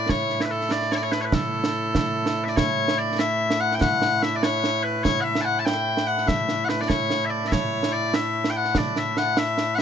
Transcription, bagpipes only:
0.00 9.81 A2 medium
0.00 9.81 A3 medium
0.00 9.81 E4 medium
0.09 0.41 C#5 loud
0.41 0.51 B4 medium
0.41 0.45 E5 medium
0.51 0.71 A4 medium
0.71 0.92 D5 loud
0.92 0.96 C#5 medium
0.92 1.03 D5 medium
1.03 1.12 C#5 medium
1.12 1.21 B4 medium
1.21 1.34 B4 medium
1.21 1.25 C#5 medium
1.34 2.44 A4 medium
2.44 2.48 E5 medium
2.48 2.56 D5 medium
2.56 2.98 C#5 medium
2.98 3.19 D5 loud
3.19 3.60 E5 loud
3.60 3.75 F#5 loud
3.75 3.81 G5 medium
3.81 4.23 F#5 loud
4.23 4.36 E5 medium
4.36 4.43 D5 medium
4.43 4.83 C#5 loud
4.83 5.04 B4 medium
5.04 5.20 C#5 loud
5.20 5.41 E5 medium
5.20 5.24 F#5 medium
5.41 5.59 F#5 loud
5.41 5.45 A5 loud
5.59 5.65 A5 medium
5.65 6.07 G5 loud
6.07 6.28 F#5 medium
6.28 6.65 E5 loud
6.65 6.69 F#5 medium
6.69 6.81 B4 medium
6.81 6.88 D5 medium
6.88 7.25 C#5 loud
7.25 7.30 E5 medium
7.30 7.47 D5 medium
7.47 7.52 E5 medium
7.52 7.92 C#5 medium
7.92 8.14 D5 loud
8.14 8.50 E5 loud
8.50 8.57 G5 medium
8.57 8.77 F#5 medium
8.77 8.98 D5 medium
8.98 9.18 E5 medium
9.18 9.38 F#5 loud
9.38 9.75 E5 loud
9.75 9.78 F#5 medium

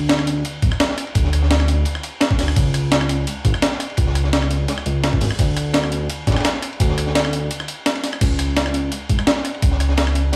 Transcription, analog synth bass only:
0.00 0.43 D2 loud
0.62 0.71 D1 medium
1.15 1.85 D2 loud
2.39 2.55 D1 medium
2.57 3.26 C#2 loud
3.45 3.53 G#1 medium
3.98 4.67 C#2 loud
4.86 5.20 C#2 loud
5.21 5.30 G#1 loud
5.39 6.08 D2 loud
6.27 6.36 D1 medium
6.80 7.49 D2 loud
8.21 8.91 C#2 loud
9.09 9.18 G#1 medium
9.62 10.32 C#2 loud

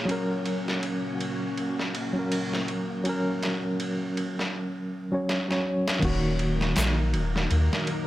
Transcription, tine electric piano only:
0.00 0.11 A#3 medium
0.00 0.12 G#4 medium
0.00 0.11 C#5 medium
0.05 2.09 F#3 medium
0.05 2.10 C#4 medium
0.11 2.12 A#4 loud
2.13 3.01 F#3 medium
2.13 3.02 C#4 medium
2.19 3.04 A#4 medium
3.03 5.06 F#3 medium
3.03 5.07 C#4 medium
3.09 5.09 A#4 loud
5.12 5.28 F#3 medium
5.12 5.29 C#4 medium
5.12 5.30 C#5 medium
5.48 5.98 F#3 medium
5.48 5.99 C#4 medium
5.48 5.99 C#5 loud
5.99 8.02 D#3 medium
5.99 8.03 A#3 medium
6.05 8.05 F#4 loud

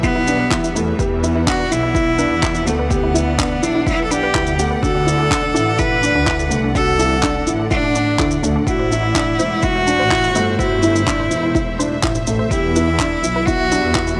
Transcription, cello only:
0.03 0.71 B3 loud
1.49 1.74 F#4 loud
1.72 2.68 E4 loud
2.67 2.92 A3 medium
2.91 3.64 B3 medium
3.63 3.88 D4 loud
3.86 4.04 E4 loud
4.04 4.12 A4 medium
4.11 4.59 G4 loud
4.83 5.80 A4 loud
5.79 6.51 B4 loud
6.76 7.43 A4 loud
7.71 8.39 D4 loud
8.68 9.65 E4 loud
9.63 10.60 F#4 loud
10.58 12.03 E4 loud
12.50 13.47 E4 loud
13.46 14.19 F#4 loud

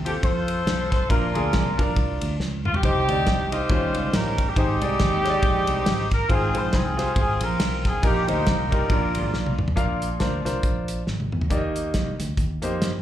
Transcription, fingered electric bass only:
0.00 0.17 D#2 medium
0.23 0.60 F2 loud
0.66 1.03 B1 medium
1.10 1.31 A#1 loud
1.35 1.56 D2 medium
1.54 1.75 C2 medium
1.79 1.94 A#1 loud
1.96 2.18 C2 medium
2.22 2.37 D2 medium
2.40 2.77 C#2 loud
2.83 3.04 C2 loud
3.08 3.23 D2 medium
3.27 3.64 C2 loud
3.70 3.91 D#2 loud
3.94 4.10 C#2 medium
4.13 4.50 A1 medium
4.56 4.78 G#1 loud
4.82 4.97 C2 medium
5.00 5.37 D#2 medium
5.42 5.64 A#1 medium
5.68 5.83 C2 medium
5.86 6.23 G#1 medium
6.30 6.51 G#1 loud
6.54 6.70 A#1 medium
6.74 7.10 C2 medium
7.16 7.37 G#1 loud
7.41 7.57 A#1 loud
7.60 7.97 B1 medium
8.03 8.24 A#1 loud
8.28 8.43 D2 medium
8.47 8.84 C2 medium
8.90 9.17 A#1 medium
9.15 9.31 G#1 medium
9.34 9.70 B1 loud
9.77 10.14 A#1 loud
10.21 10.42 D2 medium
10.46 10.61 C2 medium
10.63 11.00 A#1 medium
11.07 11.29 G#1 medium
11.33 11.48 E2 medium
11.50 11.96 D#2 medium
11.94 12.16 C2 medium
12.19 12.35 D2 medium
12.37 12.63 D#2 medium
12.63 12.81 F2 medium
12.81 13.01 G2 medium

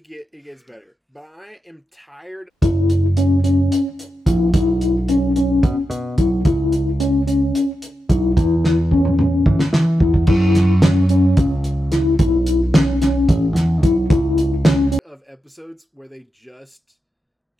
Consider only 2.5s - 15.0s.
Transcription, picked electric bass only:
2.62 3.68 F#1 medium
4.26 4.51 A#1 medium
4.54 5.59 B1 medium
5.63 5.75 B2 medium
5.90 6.15 B2 medium
6.18 6.43 B1 medium
6.45 7.50 C#2 medium
8.09 8.34 B1 medium
8.37 9.42 E2 medium
9.46 9.58 E3 medium
9.73 9.98 E3 medium
10.00 10.25 E2 medium
10.28 11.33 F#2 medium
11.37 12.15 C#2 medium
12.20 13.24 B1 medium
13.29 13.53 A1 medium
13.54 13.83 E2 medium
13.83 14.08 B1 medium
14.10 14.99 C#2 medium

